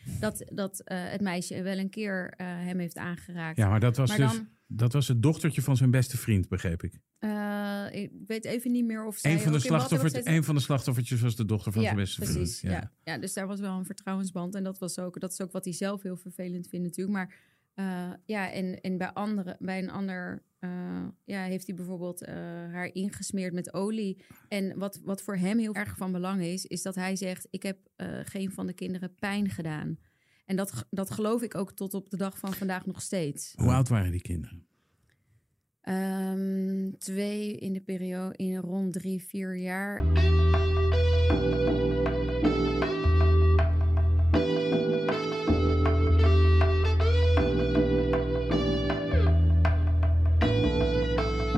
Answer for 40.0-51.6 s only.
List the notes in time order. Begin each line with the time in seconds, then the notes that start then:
Already playing: E3 B3 D4 G4
40.00 E2, darbuka tek
40.17 G4, darbuka tek
40.39 darbuka tek
40.54 E1, darbuka tek
40.77 darbuka tek
40.92 B4, darbuka tek
41.13 darbuka tek
41.30 B1 E3 B3 D4 G4, darbuka tek
41.53 darbuka tek
41.67 E3 B3 D4 G4, darbuka tek
41.91 darbuka tek
42.06 darbuka tek
42.28 darbuka tek
42.42 E3 B3 D4 G4 A4, darbuka tek
42.67 darbuka tek
42.82 G4, darbuka tek
43.04 E2, darbuka tek
43.21 darbuka tek
43.42 darbuka tek
43.59 E1, darbuka tek
43.81 darbuka tek
43.97 darbuka tek
44.19 darbuka tek
44.33 E3 B3 D4 G4 B4, darbuka tek
44.56 darbuka tek
44.71 E3 B3 D4 G4, darbuka tek
44.93 darbuka tek
45.09 A4, darbuka tek
45.32 darbuka tek
45.47 E1 E3 B3 D4 G4, darbuka tek
45.70 darbuka tek
45.86 darbuka tek
46.07 E2, darbuka tek
46.19 A4
46.24 G4, darbuka tek
46.45 darbuka tek
46.61 E1, darbuka tek
46.84 A4, darbuka tek
47.00 B4, darbuka tek
47.22 darbuka tek
47.37 B1 E3 B3 D4 G4, darbuka tek
47.59 darbuka tek
47.75 E3 B3 D4 G4, darbuka tek
47.98 darbuka tek
48.13 darbuka tek
48.35 darbuka tek
48.50 E3 B3 D4 G4 D5, darbuka tek
48.74 darbuka tek
48.90 darbuka tek
49.11 E2, darbuka tek
49.26 darbuka tek
49.50 darbuka tek
49.65 E1, darbuka tek
49.87 darbuka tek
50.03 darbuka tek
50.26 darbuka tek
50.41 A1 E3 B3 D4 F#4 B4, darbuka tek
50.63 B1 E3 B3 D4 A4, darbuka tek
50.80 B1, darbuka tek
51.02 darbuka tek
51.18 A4, darbuka tek
51.40 darbuka tek
51.54 D3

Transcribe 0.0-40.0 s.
Dat, dat eh, het meisje wel een keer eh, hem heeft aangeraakt. Ja, maar dat was Maar dus dan- dat was het dochtertje van zijn beste vriend, begreep ik. Eh, ik weet even niet meer of zij Een van, de slachtoffers, gezeten. een van de slachtoffertjes was de dochter van ja, zijn beste precies, vriend. Ja. Ja. dus daar was wel een vertrouwensband. En dat, was ook, dat is ook wat hij zelf heel vervelend vindt natuurlijk. Maar eh, ja, en, en bij, andere, bij een ander eh, ja, heeft hij bijvoorbeeld eh, haar ingesmeerd met olie. En wat, wat voor hem heel erg van belang is, is dat hij zegt... ik heb geen van de kinderen pijn gedaan. En dat, dat geloof ik ook tot op de dag van vandaag nog steeds. Hoe oud waren die kinderen? Ehm, twee in de periode in rond drie, vier jaar.